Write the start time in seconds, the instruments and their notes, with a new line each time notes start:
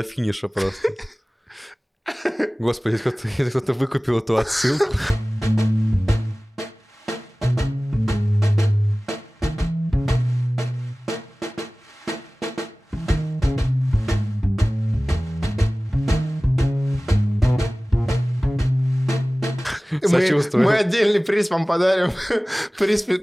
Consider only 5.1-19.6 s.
5.10 upright bass A2
5.42 upright bass A2, snare
5.58 brush sweep, snare
5.93 upright bass F#2
6.08 upright bass A2, snare
6.58 brush sweep, snare
7.08 snare
7.41 upright bass B2, snare
7.57 upright bass C#3, brush sweep, snare
7.93 upright bass A2
8.08 upright bass G#2, snare
8.42 snare
8.58 brush sweep, snare
9.08 snare
9.42 upright bass D#3, snare
9.58 upright bass E3, brush sweep, snare
9.93 upright bass C#3
10.08 upright bass B2, snare
10.58 brush sweep, snare
11.08 snare
11.42 snare
11.58 brush sweep, snare
12.07 snare
12.42 snare
12.58 brush sweep, snare
12.93 upright bass E3
13.08 upright bass D#3, snare
13.42 upright bass C#3, snare
13.58 upright bass C3, brush sweep, snare
13.93 upright bass A2
14.08 upright bass G#2, snare
14.43 upright bass G2
14.58 upright bass A2, brush sweep, snare
14.93 upright bass C#2
15.09 upright bass E2, snare
15.42 upright bass G#2, snare
15.58 upright bass A2, brush sweep, snare
15.93 upright bass C#3
16.08 upright bass D#3, snare
16.44 upright bass C3
16.58 upright bass C#3, brush sweep, snare
16.93 upright bass E2
17.08 upright bass G#2, snare
17.42 upright bass B2, snare
17.58 upright bass A2, brush sweep, snare
17.92 upright bass A#2
18.08 upright bass B2, snare
18.43 upright bass C#3
18.59 upright bass C3, brush sweep, snare
19.08 snare
19.42 snare
19.58 brush sweep, snare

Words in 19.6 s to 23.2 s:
Мы, Сочувствую. мы отдельный приз вам подарим. Приз,